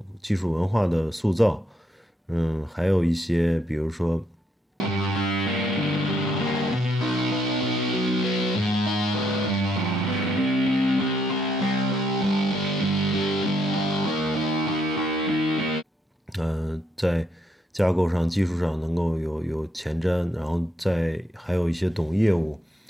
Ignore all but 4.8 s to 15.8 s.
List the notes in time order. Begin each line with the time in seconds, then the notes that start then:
4.85 G2
5.15 D4
5.46 A#3
5.78 D3
6.08 G3
6.40 A#3
6.71 B2
7.01 D#4
7.31 B3
7.62 B2
7.93 F#3
8.24 B3
8.54 G#2
8.87 D#4
9.15 B3
9.46 G2
9.77 F3
10.07 B3
10.37 C3 G3 C4
10.67 G3 C4
10.99 C3 G3 C4
11.30 G3 C4
11.60 C3 G3 C4
11.92 G3 C4
12.22 G2 D3 G3
12.53 D3 G3
12.81 G2 D3 G3
13.12 D3 G3
13.43 G2 D3 G3
13.74 D3 G3
14.05 D#3 A#3 D#4
14.35 A#3 D#4
14.67 D#3 A#3 D#4
14.97 A#3 D#4
15.27 D#3 A#3 D#4
15.58 A#3 D#4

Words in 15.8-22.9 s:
嗯，在架构上、技术上能够有有前瞻，然后再还有一些懂业务，